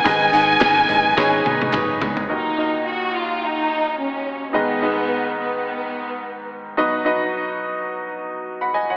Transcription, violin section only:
X:1
M:4/4
L:1/8
Q:"Swing 16ths" 1/4=107
K:Ebm
V:1 name="Violin section"
a6- a z | E2 G F E2 D2 | C3 C4 z | z8 |]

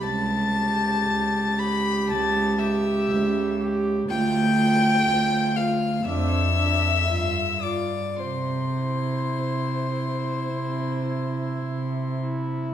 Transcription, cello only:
X:1
M:4/4
L:1/8
Q:1/4=58
K:C
V:1 name="Cello" clef=bass
^C,,2 C,,2 C,,2 C,,2 | D,,2 D,,2 F,,2 G,,2 | C,2 C,2 C,2 C,2 |]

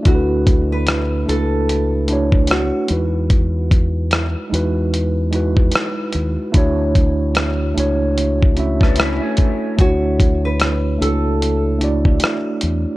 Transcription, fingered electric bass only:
X:1
M:4/4
L:1/16
Q:"Swing 16ths" 1/4=74
K:D
V:1 name="Fingered electric bass" clef=bass
D,,6 C,,6- C,, z E,,2- | E,,6 E,,6 z2 ^D,, z | D,,6 C,,6- C,, z3 | D,,6 C,,6 z2 E,, z |]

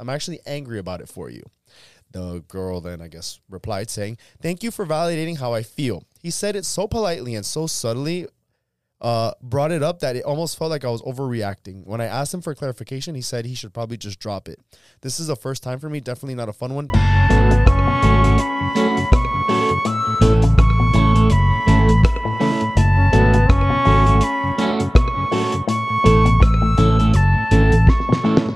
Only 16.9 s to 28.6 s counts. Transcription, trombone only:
X:1
M:4/4
L:1/16
Q:"Swing 16ths" 1/4=82
K:F#m
V:1 name="Trombone"
z C B,2 C6 C z4 z | z16 | z C B,2 C6 C z4 z | z16 |]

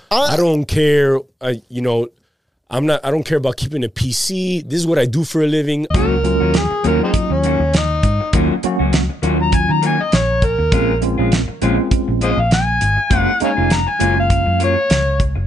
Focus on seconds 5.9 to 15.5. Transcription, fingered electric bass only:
X:1
M:4/4
L:1/16
Q:"Swing 16ths" 1/4=100
K:Ebdor
V:1 name="Fingered electric bass" clef=bass
D,,3 E,,2 z E,, z2 E,,2 E,,3 A,, z | E,, z2 D,,2 z E,,3 E,2 z B,,,3 E,, | B,,,3 B,,,2 z B,,, z2 B,,,2 B,,,3 A,,, z | G,,, z2 F,,,2 z G,,,3 G,,2 z D,,3 G,,, |]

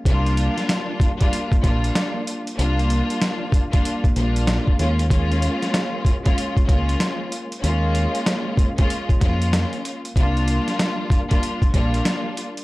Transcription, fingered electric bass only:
X:1
M:4/4
L:1/16
Q:"Swing 16ths" 1/4=95
K:Ebmix
V:1 name="Fingered electric bass" clef=bass
C,,3 z6 z B,,,2 z4 | C,,3 z6 z B,,,3 z E,,2- | E,,3 z6 z D,,2 z4 | E,,3 z6 z F,,3 z3 |
C,,3 z6 z B,,,2 z4 |]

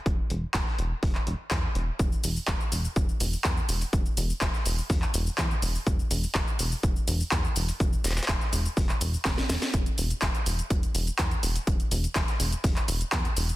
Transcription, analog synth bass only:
X:1
M:4/4
L:1/8
Q:1/4=124
K:Clyd
V:1 name="Analog synth bass" clef=bass
E,,, E,,, E,,, E,,, E,,, E,,, E,, E,,, | E,,, E,,, E,,, E,,, E,,, E,,, E,, E,,, | E,,, E,,, E,,, E,,, E,,, E,,, E,, E,,, | E,,, E,,, E,,, E,,, E,,, E,,, E,, E,,, |
E,,, E,,, E,,, E,,, E,,, E,,, E,,, E,,, | E,,, E,,, E,,, E,,, E,,, E,,, E,, E,,, | E,,, E,,, E,,, E,,, E,,, E,,, E,, E,,, |]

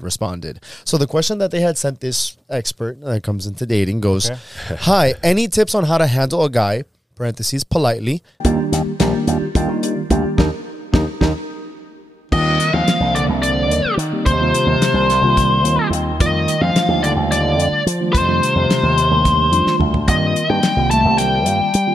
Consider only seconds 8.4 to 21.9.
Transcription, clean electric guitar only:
X:1
M:7/8
L:1/8
Q:1/4=108
K:Eblyd
V:1 name="Clean electric guitar"
[B,FGd] z [B,FGd] [FGd] [B,FGd] [FGd] [B,FGd] | [EGB] z [EGB] [EGB] z3 | z6 z | z6 z |
z6 z | z6 z | z6 z |]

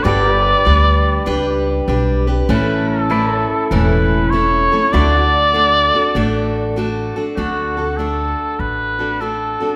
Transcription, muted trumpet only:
X:1
M:4/4
L:1/8
Q:"Swing" 1/4=98
K:D
V:1 name="Muted trumpet"
d6 z2 | B A3 B2 c2 | d6 z2 | F2 A2 B2 A2 |]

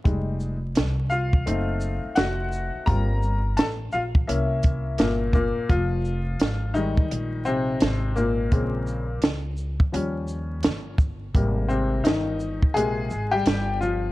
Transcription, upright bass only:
X:1
M:4/4
L:1/16
Q:"Swing 16ths" 1/4=85
K:Fm
V:1 name="Upright bass" clef=bass
F,,,4 C,,4 ^F,,,3 z =F,,,3 z | G,,,4 z2 B,,,2 C,,4 G,,,3 z | F,,,4 A,,,3 z B,,,4 A,,,4 | B,,,4 D,,3 z E,,4 G,,,4 |
A,,,4 G,,,3 z B,,,2 A,,,2 G,,,4 |]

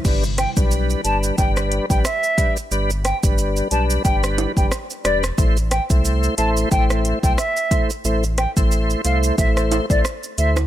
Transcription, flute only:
X:1
M:4/4
L:1/16
Q:"Swing 16ths" 1/4=90
K:Gmix
V:1 name="Flute"
z2 g z3 a z g z2 g e3 z | z2 g z3 a z g z2 g z2 d z | z2 g z3 a z g z2 g e3 z | z2 g z3 f z e z2 d z2 e z |]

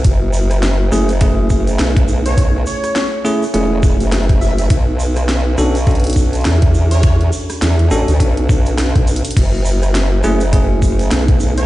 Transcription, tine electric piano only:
X:1
M:4/4
L:1/8
Q:"Swing 16ths" 1/4=103
K:F#m
V:1 name="Tine electric piano"
z3 [A,CEG] [A,CEG]4- | [A,CEG]3 [A,CEG] [A,CEG]4 | z3 [CDFA] [CDFA]4- | [CDFA]3 [CDFA] [CDFA]4 |
z3 [A,CEG] [A,CEG]4 |]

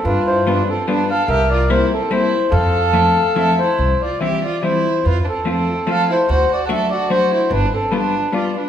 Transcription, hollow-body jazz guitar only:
X:1
M:3/4
L:1/8
Q:"Swing" 1/4=145
K:F
V:1 name="Hollow-body jazz guitar"
z2 [G,=B,DF] z [G,B,DF] z | z2 [G,B,CE] z [G,B,CE] z | z2 [F,A,CE] z [F,A,CE] z | [K:C] z2 [E,G,CE] z [E,G,CE] z |
z2 [F,A,CF] z [F,A,CF] z | z2 [^F,A,D^F] z [F,A,DF] z | z2 [G,B,DF] z [G,B,DF] z |]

